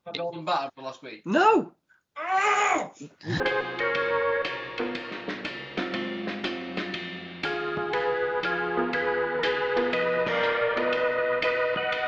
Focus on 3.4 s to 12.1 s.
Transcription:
3.45 tonewheel organ C2 G#4 C5, kick, hi-hat pedal, ride
3.79 tonewheel organ A#4 C#5, ride
3.95 tonewheel organ C#2, kick, ride
4.45 tonewheel organ B1, kick, hi-hat pedal, ride
4.78 hollow-body jazz guitar B3 F4 A#4, ride
4.95 tonewheel organ A#1, kick, ride
5.11 snare
5.28 snare
5.44 tonewheel organ C#2, kick, hi-hat pedal, ride
5.77 hollow-body jazz guitar F#3 C4 F4, snare, ride
5.93 tonewheel organ G#2, hollow-body jazz guitar F#3 C4 F4, kick, ride
6.27 snare
6.44 tonewheel organ F#2, hollow-body jazz guitar F#3 C4 F4, kick, hi-hat pedal, ride
6.77 snare, ride
6.94 tonewheel organ F2, kick, ride
7.43 tonewheel organ D#2 F4 G#4, kick, hi-hat pedal, ride
7.77 kick
7.93 tonewheel organ C#2 G#4 B4, kick, ride
8.43 tonewheel organ F2 F4 G#4, kick, hi-hat pedal, ride
8.77 hollow-body jazz guitar B3 F4 A#4
8.93 tonewheel organ D#2 G#4 B4, kick, ride
9.39 tonewheel organ C#2 A#4, kick
9.43 tonewheel organ G#4 B4, hi-hat pedal, ride
9.76 hollow-body jazz guitar B3 F4 A#4, ride
9.93 tonewheel organ F2 B4 D#5, kick, ride
10.26 tonewheel organ A#4 D5, kick, crash
10.42 tonewheel organ A#1, hi-hat pedal
10.76 hollow-body jazz guitar B3 F4 A#4, tonewheel organ B4 D#5, ride
10.93 tonewheel organ B1, kick, ride
11.42 tonewheel organ F#1 B4 D#5, kick, hi-hat pedal, ride
11.76 tonewheel organ D#5 F#5, kick
11.92 tonewheel organ G#1, kick, ride

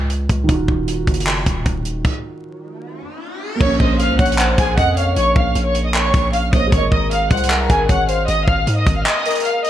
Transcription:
Already playing: 808-style bass C#2
0.10 closed hi-hat
0.29 808-style bass C#2, kick, closed hi-hat
0.44 felt piano D#3 D#4
0.49 808-style bass D#1, felt piano F4, kick, closed hi-hat
0.54 felt piano F#4
0.68 808-style bass D#1, kick
0.88 closed hi-hat
1.07 808-style bass F#1, kick, closed hi-hat
1.14 closed hi-hat
1.20 closed hi-hat
1.27 clap, closed hi-hat
1.46 808-style bass D#1, kick, closed hi-hat
1.66 808-style bass D#1, kick, closed hi-hat
1.85 closed hi-hat
2.05 kick, crash, riser
3.55 felt piano A#3 A#4
3.60 808-style bass A#1, violin section C#5 C#6, kick, crash, impact
3.66 felt piano C#4
3.80 808-style bass A#1, soft synth lead C5, violin section D#5 D#6, kick
3.99 violin section F5 F6, closed hi-hat
4.09 808-style bass C#2
4.19 808-style bass A#1, soft synth lead C#5, violin section F#5 F#6, kick, closed hi-hat
4.26 closed hi-hat
4.32 closed hi-hat
4.38 soft synth lead C5, clap, closed hi-hat
4.58 808-style bass A#1, violin section G#4 G#5, kick, closed hi-hat
4.77 808-style bass F2, soft synth lead D#5, violin section F#5 F#6, kick, closed hi-hat
4.97 soft synth lead C#5, violin section F5 F6, closed hi-hat
5.16 808-style bass A#1, violin section C#5 C#6, closed hi-hat
5.36 808-style bass A#1, violin section F5 F6, kick
5.55 808-style bass A#1, closed hi-hat
5.65 violin section C#5 C#6
5.75 closed hi-hat
5.84 violin section D#5 D#6
5.94 violin section C#5 C#6, clap, closed hi-hat
6.14 808-style bass A#1, kick, closed hi-hat
6.33 violin section F5 F6, closed hi-hat
6.50 808-style bass A#1, felt piano A#3 A#4 C5, violin section D#5 D#6, kick, closed hi-hat
6.55 felt piano C#5
6.67 felt piano G#3 G#4
6.72 808-style bass G#1, felt piano A#4, violin section C#5 C#6, kick, closed hi-hat
6.77 felt piano D#5
6.92 808-style bass G#1, soft synth lead A#4, violin section D#5 D#6, kick
7.11 violin section F5 F6, closed hi-hat
7.31 808-style bass C2, soft synth lead C5, violin section F#5 F#6, kick, closed hi-hat
7.37 closed hi-hat
7.44 closed hi-hat
7.50 soft synth lead A#4, clap, closed hi-hat
7.70 808-style bass G#1, violin section G#4 G#5, kick, closed hi-hat
7.89 808-style bass G#1, soft synth lead C#5, violin section F#5 F#6, kick, closed hi-hat
8.08 soft synth lead C5, violin section F5 F6, closed hi-hat
8.28 808-style bass G#1, violin section D#5 D#6, closed hi-hat
8.47 808-style bass G#1, violin section F5 F6, kick
8.67 808-style bass G#2, closed hi-hat
8.77 violin section D#5 D#6
8.87 808-style bass G#1, kick, closed hi-hat
8.96 violin section F5 F6
9.06 violin section D#5 D#6, clap, closed hi-hat
9.26 soft synth lead A#4, closed hi-hat
9.30 closed hi-hat
9.35 closed hi-hat
9.40 closed hi-hat
9.45 violin section F5 F6, closed hi-hat
9.65 violin section D#5 D#6, open hi-hat

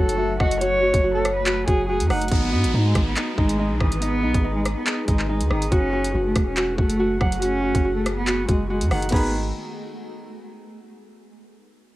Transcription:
Already playing: 808-style bass F#1, ambient pad F#3 A3 F#4, harp D#4 F#4, cello A4, soft synth lead C#5
0.09 closed hi-hat
0.18 harp F#4, soft synth lead E5
0.40 808-style bass F#1, cello F#4, soft synth lead D#5, harp F#5, kick, cross-stick
0.51 closed hi-hat
0.61 harp F#4, soft synth lead C#5, cello C#5, closed hi-hat
0.83 harp F#4
0.94 808-style bass F#1, kick, closed hi-hat
1.04 harp F#4
1.15 cello A4
1.25 cross-stick, closed hi-hat
1.36 cello B4
1.46 harp F#4, clap, closed hi-hat
1.68 808-style bass F#1, harp F#4, cello G#4, kick, closed hi-hat
1.89 harp F#4, cello G#4
2.00 808-style bass F#2, closed hi-hat
2.10 808-style bass F#1, cello D#4, harp F#5, cross-stick, open hi-hat
2.21 closed hi-hat
2.28 ambient pad D#4 G#4 B4, harp D#4, kick, closed hi-hat, downlifter
2.32 808-style bass G#1, cello B3, closed hi-hat
2.35 closed hi-hat
2.53 808-style bass G#2, harp D#4
2.64 808-style bass G#1, closed hi-hat
2.74 808-style bass G#2, harp D#4
2.86 cello G#3
2.95 808-style bass G#1, kick, cross-stick, closed hi-hat
3.06 cello B3
3.16 harp D#4, clap, closed hi-hat
3.38 808-style bass G#1, cello G#3, harp D#4, kick
3.49 closed hi-hat
3.59 harp D#4
3.70 808-style bass B1
3.80 808-style bass G#1, cello E3, harp D#6, kick, cross-stick
3.92 closed hi-hat
4.02 cello B3, harp D#4, closed hi-hat
4.23 808-style bass B1, harp D#4
4.34 808-style bass G#1, kick, closed hi-hat
4.44 harp D#4
4.55 cello G#3
4.65 cross-stick, closed hi-hat
4.77 cello B3
4.87 harp D#4, clap, closed hi-hat
5.08 808-style bass G#1, cello G#3, harp D#4, kick, closed hi-hat
5.19 clap
5.29 cello G#3, harp D#4
5.41 808-style bass D#2, closed hi-hat
5.50 808-style bass G#1, cello D#3, harp D#6, cross-stick
5.62 closed hi-hat
5.72 808-style bass F#1, ambient pad A3 F#4, cello C#4, harp F#4, kick, closed hi-hat
5.93 harp F#4
6.04 closed hi-hat
6.14 808-style bass F#1, harp F#4
6.26 cello A3
6.36 808-style bass E1, kick, cross-stick, closed hi-hat
6.47 cello C#4
6.57 harp F#4, clap, closed hi-hat
6.78 808-style bass F#1, cello A3, harp F#4, kick
6.90 closed hi-hat
7.00 harp F#4
7.21 808-style bass F#1, cello F#3, harp F#5, kick, cross-stick
7.32 closed hi-hat
7.42 cello C#4, harp F#4, closed hi-hat
7.63 harp F#4
7.75 808-style bass F#1, kick, closed hi-hat
7.85 harp F#4
7.96 cello A3
8.06 cross-stick, closed hi-hat
8.17 cello B3
8.27 harp F#4, clap, closed hi-hat
8.48 808-style bass F#1, cello G#3, harp F#4, kick, closed hi-hat
8.69 cello G#3, harp F#4
8.81 808-style bass F#2, closed hi-hat
8.91 808-style bass F#1, cello D#3, harp F#5, cross-stick, open hi-hat
9.02 closed hi-hat
9.09 808-style bass G#1, cello D#3, harp B3 D#4 G#4, kick, closed hi-hat, crash
9.14 harp B4, closed hi-hat

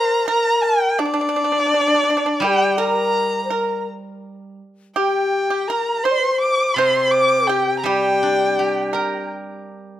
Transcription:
Already playing: xiao A#4, pipa C5, erhu A#5
0.28 pipa A#4, xiao A#4, erhu A#5
0.63 erhu G5
0.99 pipa D4, xiao D4, erhu D5
1.05 pipa D4
1.14 pipa D4
1.21 pipa D4
1.29 pipa D4
1.36 pipa D4
1.44 pipa D4
1.52 pipa D4
1.60 pipa D4
1.66 pipa D4
1.74 pipa D4
1.81 pipa D4
1.87 pipa D4
1.94 pipa D4
2.04 pipa D4
2.10 pipa D4
2.17 pipa D4
2.26 pipa D4
2.40 guzheng G3, pipa G4, xiao A#4
2.44 xiao G4, erhu G5
2.78 xiao A#4, pipa A#4, erhu A#5
3.45 xiao C5
3.50 pipa A#4, xiao A#4
4.96 pipa G4, xiao G4, erhu G5
5.50 pipa G4
5.68 xiao A#4, pipa A#4, erhu A#5
6.04 xiao C5, pipa C5, erhu C6
6.11 xiao D5
6.19 xiao C5
6.40 erhu D6
6.75 guzheng C3, xiao C5, pipa C5, erhu C6
7.11 erhu D6
7.47 xiao G4, pipa G4, erhu G5
7.79 erhu A#5
7.84 guzheng G3, xiao G4, pipa G4, erhu G5
8.23 guzheng D4
8.59 guzheng G4
8.93 pipa A#4, guzheng A#4

